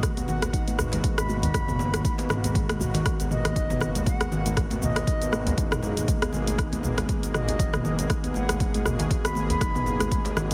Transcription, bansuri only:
0.28 0.79 F#5 loud
1.18 1.37 B5 loud
1.43 2.13 B5 loud
3.31 3.79 D#5 loud
3.81 3.90 D#5 medium
3.96 4.03 D#5 medium
4.07 4.57 F#5 medium
4.82 5.53 D#5 loud
7.34 7.82 D#5 loud
7.85 7.94 D#5 medium
7.99 8.06 D#5 medium
8.35 8.86 F#5 medium
9.25 9.43 B5 medium
9.50 10.20 B5 loud

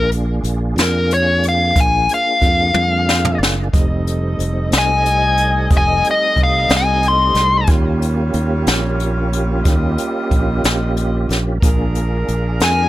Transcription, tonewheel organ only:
0.00 3.68 A#3 medium
0.00 3.68 D4 medium
0.00 3.68 F4 medium
0.00 3.68 G#4 medium
3.73 7.64 G3 medium
3.73 7.65 A3 medium
3.73 7.64 C4 medium
3.73 7.64 D#4 medium
7.68 11.58 A#3 medium
7.68 11.58 C#4 medium
7.68 11.58 F4 medium
7.68 11.58 G4 medium
11.63 12.89 A#3 medium
11.63 12.89 D4 medium
11.63 12.89 F4 medium
11.63 12.89 G#4 medium

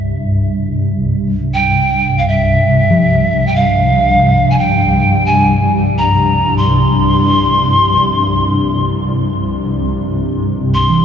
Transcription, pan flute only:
1.54 2.19 G5 medium
2.18 2.29 F5 soft
2.28 3.48 E5 medium
3.47 3.57 G5 medium
3.55 4.52 F5 medium
4.50 4.60 G#5 soft
4.58 5.27 G5 medium
5.26 5.71 G#5 medium
5.98 6.58 A#5 medium
6.57 8.84 C6 medium
10.74 11.04 C6 medium

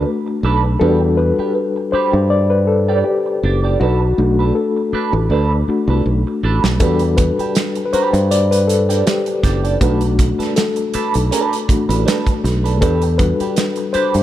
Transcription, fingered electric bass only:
0.43 0.76 B1 medium
0.81 1.31 E2 medium
1.39 muted fingered electric bass stroke soft
1.93 muted fingered electric bass stroke soft
2.13 3.02 G2 medium
3.43 3.76 F#1 medium
3.81 4.13 B1 medium
4.18 4.51 B1 medium
4.93 muted fingered electric bass stroke soft
5.13 5.28 A1 medium
5.30 5.62 D2 medium
5.68 muted fingered electric bass stroke soft
5.88 6.03 C2 medium
6.06 6.23 B1 medium
6.43 6.61 A1 medium
6.64 6.79 B1 medium
6.80 7.30 E2 loud
7.39 muted fingered electric bass stroke soft
7.93 muted fingered electric bass stroke soft
8.13 9.02 G2 medium
9.43 9.76 F#1 medium
9.81 10.31 B1 medium
10.39 muted fingered electric bass stroke soft
10.95 muted fingered electric bass stroke soft
11.15 11.30 B1 medium
11.69 muted fingered electric bass stroke soft
11.89 12.04 A1 medium
12.44 12.82 B1 medium
12.82 13.32 E2 medium
13.40 muted fingered electric bass stroke soft
13.95 muted fingered electric bass stroke soft
14.15 14.22 G2 medium

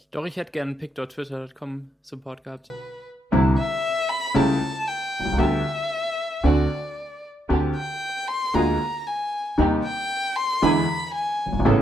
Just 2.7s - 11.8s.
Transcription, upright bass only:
3.33 3.54 C2 medium
4.35 4.57 C#2 medium
5.20 5.26 B1 soft
5.27 5.32 C2 medium
5.33 5.39 C#2 medium
5.39 5.61 D2 medium
6.44 6.66 D2 medium
7.50 7.72 D2 medium
8.54 8.76 D2 medium
9.58 9.80 D#2 medium
10.63 10.84 E2 medium
11.47 11.53 F#1 soft
11.53 11.58 G1 medium
11.59 11.65 G#1 medium
11.66 11.81 A1 medium

